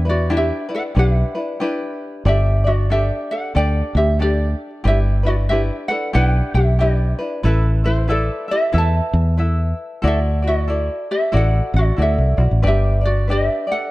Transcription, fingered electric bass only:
Already playing: E2
0.96 B1
2.25 G1
3.56 D2
3.95 D2
4.85 G1
6.15 B1
6.54 B1
7.44 A1
8.74 E2
9.13 E2
10.04 D2
11.34 A1
11.74 A1
11.98 D2
12.18 C2
12.38 B1
12.51 A1
12.63 G1

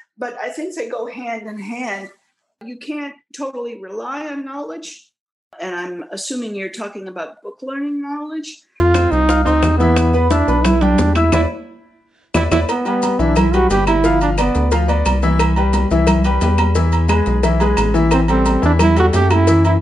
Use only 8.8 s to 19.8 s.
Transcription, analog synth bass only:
Already playing: F2
9.12 C2
9.46 D2
9.63 E2
10.48 B1
10.99 E2
11.33 E2
12.34 E2
12.51 E2
13.19 B1
13.70 G1
14.55 D2
15.06 C2
15.91 C2
16.41 E2
17.27 B1
17.77 A1
18.63 E2
19.14 F#2

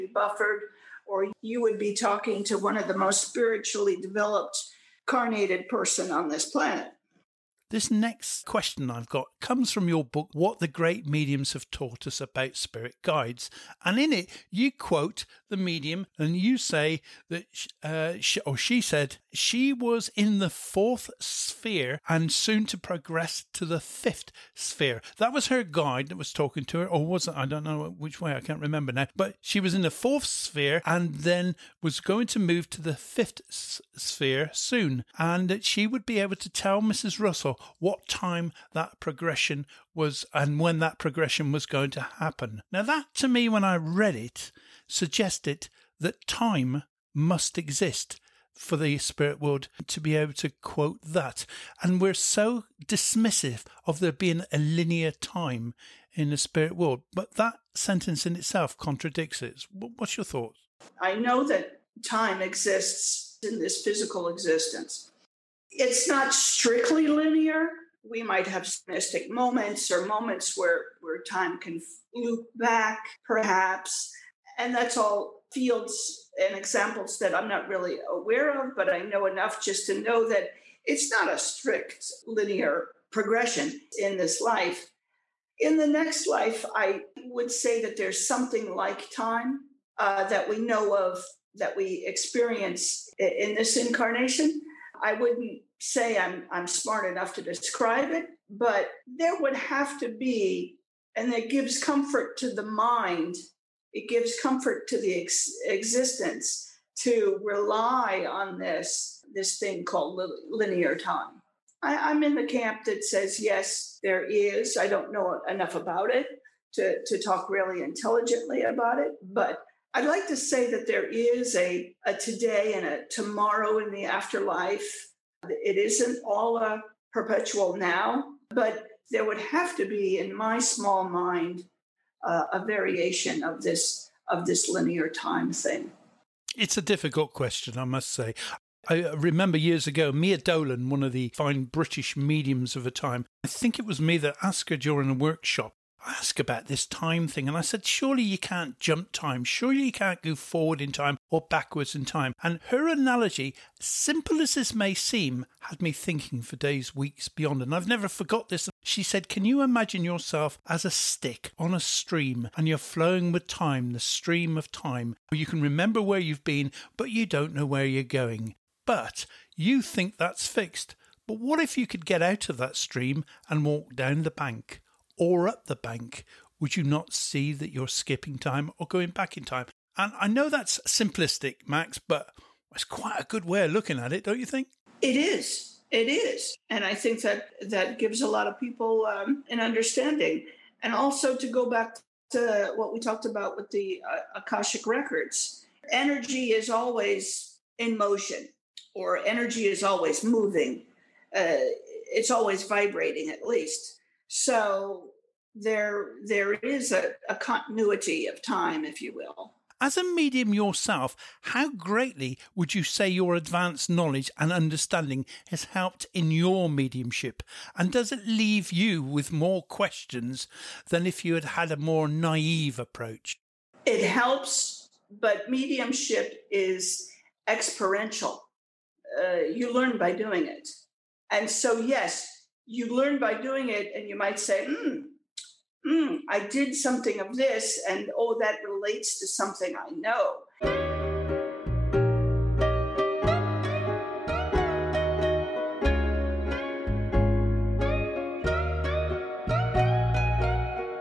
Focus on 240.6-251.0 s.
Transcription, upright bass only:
240.64 D#2
241.66 A#1
241.94 A#1
243.24 G#1
244.27 D#2
244.55 D#2
245.85 C#2
246.87 G#1
247.14 G#1
248.44 D#2
249.47 A#1
249.75 A#1

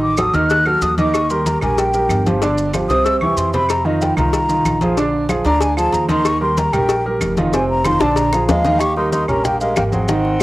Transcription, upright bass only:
Already playing: A1
0.34 D#2
0.82 D#2
1.61 A#1
2.09 G1
2.89 C2
3.37 F2
4.17 C2
4.65 A#1
5.45 D2
5.93 D#2
6.73 A#1
7.21 F1
8.01 A#1
8.48 D#2
9.28 A#1
9.76 G#1

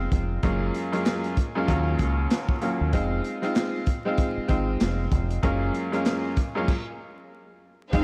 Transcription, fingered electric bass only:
0.12 F1
0.43 F#1
1.69 D#2
2.00 C#2
2.81 D#2
2.93 F1
4.37 muted fingered electric bass stroke
4.49 G#1
4.81 F1
5.12 F1
5.43 F#1
7.93 F1

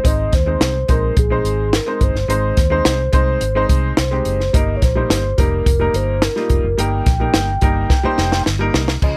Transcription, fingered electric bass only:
0.04 G#1
0.33 D#2
0.60 C2
0.89 A#1
1.17 A#1
1.45 G#1
2.01 G1
2.15 G1
2.28 G#1
2.58 D#2
2.86 C2
3.13 C2
3.41 G#1
3.69 C2
3.98 C2
4.26 F#1
4.54 G1
4.82 A#1
5.10 G1
5.38 F1
5.66 F1
5.94 G1
6.50 F1
6.64 F#1
6.78 G1
7.07 A#1
7.34 G1
7.62 G1
8.04 muted fingered electric bass stroke
8.18 F1
8.47 G1
8.74 C2
9.02 C#2

